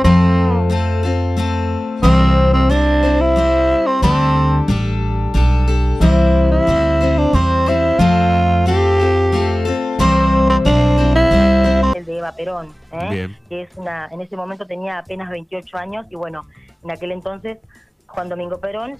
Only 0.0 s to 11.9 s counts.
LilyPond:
<<
  \new Staff \with { instrumentName = "Steel-string acoustic guitar" } { \time 3/4 \key c \major \tempo 4 = 90 <f a c' f' a'>4 <a c' f' a'>8 <c' f' a'>8 <a c' f' a'>4 | <c e g c' e' c''>4 <g c' e' c''>8 <g c' e' c''>8 <g c' e' c''>4 | <d g d' g' a'>4 <g d' g' a'>4 <g d' g' a'>8 <d' g' a'>8 | <c e g c' e' c''>4 <g c' e' c''>8 <g c' e' c''>8 <g c' e' c''>8 <g c' e' c''>8 |
<f a c' f' a'>4 <a c' f' a'>8 <c' f' a'>8 <a c' f' a'>8 <c' f' a'>8 | <c e g c' e' c''>4 <g c' e' c''>8 <g c' e' c''>8 <g c' e' c''>8 <g c' e' c''>8 | }
  \new Staff \with { instrumentName = "Tenor saxophone" } { \time 3/4 \key c \major c'4 r2 | c'8. c'16 d'8. e'4 c'16 | c'4 r2 | e'8. e'4 d'16 c'8 e'8 |
f'4 g'4. r8 | c'8. c'16 d'8. e'4 c'16 | }
  \new Staff \with { instrumentName = "Upright bass" } { \clef bass \time 3/4 \key c \major f,2. | c,2. | d,4 a,,4 b,,4 | c,4 d,4 e,4 |
f,2. | c,4 b,,4 c,4 | }
>>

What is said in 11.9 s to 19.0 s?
el de Eva Perón, ¿eh? que es una, en ese momento tenía apenas 28 años y bueno, en aquel entonces Juan Domingo Perón